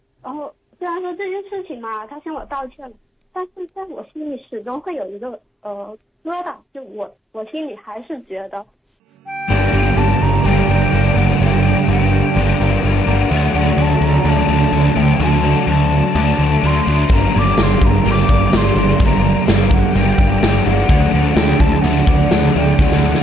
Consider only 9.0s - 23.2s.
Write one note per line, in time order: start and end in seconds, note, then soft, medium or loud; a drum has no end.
9.26 9.99 G5 medium
9.48 9.67 G1 medium
9.48 10.43 G2 medium
9.48 9.97 D3 medium
9.48 9.74 G3 medium
9.48 9.73 A#3 medium
9.48 9.72 D4 medium
9.72 9.90 G1 medium
9.72 10.44 G3 soft
9.72 10.45 A#3 medium
9.72 10.46 D4 medium
9.96 10.13 G1 medium
9.96 10.19 G3 medium
9.96 10.24 A5 medium
10.21 10.38 G1 medium
10.21 10.90 G3 medium
10.21 10.47 A#5 medium
10.44 10.61 G1 medium
10.44 11.16 G2 medium
10.44 10.91 D3 medium
10.44 10.92 G3 loud
10.44 10.92 A#3 loud
10.44 10.94 D4 loud
10.44 11.19 G5 medium
10.67 10.85 G1 medium
10.67 11.13 A#3 medium
10.92 11.10 G1 medium
10.92 11.39 D3 medium
10.92 11.17 G3 medium
10.92 11.16 A#3 medium
10.92 11.16 D4 medium
11.15 11.32 G1 medium
11.15 11.39 G3 medium
11.15 11.40 A#3 medium
11.15 11.41 D4 medium
11.15 11.45 F#5 medium
11.40 11.74 G1 medium
11.40 11.87 G2 medium
11.40 11.87 D3 medium
11.40 11.64 G3 medium
11.40 11.63 A#3 medium
11.40 11.62 D4 medium
11.40 11.89 G5 medium
11.63 12.35 G3 medium
11.63 12.35 A#3 medium
11.63 12.36 D4 medium
11.86 12.21 G1 medium
11.86 12.09 G3 medium
11.92 12.81 G5 medium
12.11 12.81 G3 medium
12.35 12.52 G1 medium
12.35 13.06 G2 medium
12.35 12.81 D3 medium
12.35 12.82 G3 medium
12.35 12.82 A#3 loud
12.35 12.84 D4 loud
12.58 12.77 G1 medium
12.58 13.05 A#3 medium
12.82 13.00 G1 medium
12.82 13.28 D3 medium
12.82 13.07 G3 medium
12.82 13.06 A#3 medium
12.82 13.06 D4 medium
13.07 13.24 G1 medium
13.07 13.30 G3 medium
13.07 13.29 A#3 medium
13.07 13.31 D4 medium
13.07 13.83 F#5 medium
13.30 13.47 D2 medium
13.30 14.24 D3 medium
13.30 13.54 F#3 medium
13.30 13.54 A3 medium
13.30 13.52 D4 medium
13.53 13.71 D2 medium
13.53 14.23 F#3 medium
13.53 14.24 A3 medium
13.53 14.25 D4 medium
13.77 13.94 D2 medium
13.77 14.00 F#3 medium
13.82 14.05 A5 medium
14.01 14.18 D2 medium
14.01 14.71 F#3 medium
14.01 14.30 A#5 medium
14.24 14.42 D2 medium
14.24 14.69 D3 medium
14.24 14.70 F#3 loud
14.24 14.71 A3 loud
14.24 14.72 D4 loud
14.29 14.99 A5 medium
14.48 14.65 D2 medium
14.48 14.95 A3 medium
14.70 14.89 D2 medium
14.70 15.17 D3 medium
14.70 14.96 F#3 medium
14.70 14.95 A3 medium
14.70 14.94 D4 medium
14.95 15.13 D2 medium
14.95 15.18 F#3 medium
14.95 15.18 A3 medium
14.95 15.20 D4 medium
14.95 15.21 G5 medium
15.18 15.53 D2 medium
15.18 15.66 D3 medium
15.18 15.43 F#3 medium
15.18 15.42 A3 medium
15.18 15.42 D4 loud
15.23 15.66 A5 medium
15.43 16.15 F#3 medium
15.43 16.15 A3 medium
15.43 16.17 D4 medium
15.67 16.01 D2 medium
15.67 15.91 F#3 medium
15.67 16.68 A5 loud
15.92 16.62 F#3 medium
16.15 16.32 D2 medium
16.15 16.61 D3 medium
16.15 16.62 F#3 medium
16.15 16.62 A3 medium
16.15 16.64 D4 loud
16.39 16.56 D2 medium
16.39 16.84 A3 medium
16.62 16.80 D2 medium
16.62 17.08 D3 medium
16.62 16.87 F#3 medium
16.62 16.87 A3 medium
16.62 16.86 D4 medium
16.66 17.15 C6 medium
16.86 17.04 D2 medium
16.86 17.10 F#3 medium
16.86 17.09 A3 medium
16.86 17.12 D4 medium
17.09 17.27 G1 medium
17.09 18.04 G2 medium
17.09 17.57 D3 medium
17.09 17.35 G3 medium
17.09 17.34 A#3 medium
17.09 17.33 D4 medium
17.09 kick loud
17.09 open hi-hat soft
17.14 17.40 A#5 medium
17.33 17.52 G1 medium
17.33 18.04 G3 medium
17.33 18.05 A#3 medium
17.33 18.06 D4 medium
17.39 17.65 D6 loud
17.57 17.75 G1 medium
17.57 17.81 A#3 medium
17.57 snare loud
17.57 open hi-hat soft
17.63 17.87 C6 medium
17.82 17.98 G1 medium
17.82 18.52 A#3 medium
17.82 18.13 A#5 medium
17.82 kick medium
18.04 18.22 G1 medium
18.04 18.76 G2 medium
18.04 18.51 D3 medium
18.04 18.52 G3 medium
18.04 18.52 A#3 loud
18.04 18.54 D4 loud
18.04 19.23 G4 medium
18.04 open hi-hat medium
18.11 18.58 D6 loud
18.29 18.46 G1 medium
18.29 18.75 D4 medium
18.29 kick medium
18.52 18.70 G1 medium
18.52 19.00 D3 medium
18.52 18.78 G3 medium
18.52 18.78 A#3 medium
18.52 18.77 D4 medium
18.52 snare loud
18.52 open hi-hat soft
18.57 19.02 C6 medium
18.75 18.93 G1 medium
18.75 19.00 G3 medium
18.75 19.00 A#3 medium
18.75 19.02 D4 medium
19.00 19.34 G1 medium
19.00 19.47 G2 medium
19.00 19.48 D3 medium
19.00 19.24 G3 medium
19.00 19.23 A#3 medium
19.00 19.23 D4 medium
19.00 kick loud
19.00 open hi-hat medium
19.05 19.44 A#5 medium
19.23 19.94 G3 medium
19.23 19.95 A#3 medium
19.23 19.96 D4 medium
19.46 19.82 G1 medium
19.46 19.68 A#3 medium
19.46 snare loud
19.46 open hi-hat soft
19.69 20.39 A#3 medium
19.69 19.96 F#5 medium
19.69 kick medium
19.92 20.12 G1 medium
19.92 20.66 G2 medium
19.92 20.40 D3 medium
19.92 20.41 G3 medium
19.92 20.88 G4 medium
19.92 20.67 G5 medium
19.96 20.42 A#3 medium
19.96 20.44 D4 medium
19.96 open hi-hat soft
20.17 20.35 G1 medium
20.17 20.65 D4 medium
20.17 kick medium
20.41 20.59 G1 medium
20.41 20.87 D3 medium
20.41 20.66 G3 medium
20.41 20.65 A#3 medium
20.41 20.64 D4 medium
20.41 snare loud
20.41 open hi-hat soft
20.65 20.83 G1 medium
20.65 20.88 G3 medium
20.65 20.88 A#3 medium
20.65 20.90 D4 medium
20.65 21.37 F#5 medium
20.88 21.07 D2 medium
20.88 21.83 D3 medium
20.88 21.14 F#3 medium
20.88 21.13 A3 medium
20.88 21.12 D4 medium
20.88 kick loud
20.88 open hi-hat soft
21.12 21.30 D2 medium
21.12 21.83 F#3 medium
21.12 21.84 A3 medium
21.12 21.86 D4 medium
21.34 21.53 D2 medium
21.34 21.58 A3 medium
21.34 21.62 G5 medium
21.34 snare loud
21.34 open hi-hat soft
21.59 21.77 D2 medium
21.59 22.29 A3 medium
21.59 21.83 A5 medium
21.59 kick medium
21.81 22.01 D2 medium
21.81 22.28 D3 medium
21.81 22.30 F#3 loud
21.81 23.01 F#4 medium
21.81 22.54 F#5 medium
21.81 open hi-hat medium
21.85 22.30 A3 loud
21.85 22.32 D4 loud
22.05 22.24 D2 medium
22.05 22.53 D4 medium
22.05 kick medium
22.30 22.48 D2 medium
22.30 22.77 D3 medium
22.30 22.56 F#3 medium
22.30 22.55 A3 medium
22.30 22.54 D4 medium
22.30 snare loud
22.30 open hi-hat soft
22.55 22.72 D2 medium
22.55 22.78 F#3 medium
22.55 22.79 A3 medium
22.55 22.79 D4 medium
22.55 22.83 G5 medium
22.79 23.13 D2 medium
22.79 23.23 D3 medium
22.79 23.04 F#3 medium
22.79 23.03 A3 medium
22.79 23.01 D4 medium
22.79 23.23 F#5 medium
22.79 kick loud
22.79 snare soft
22.92 snare medium
23.02 23.23 F#3 medium
23.02 23.23 A3 medium
23.02 23.23 D4 medium
23.15 snare medium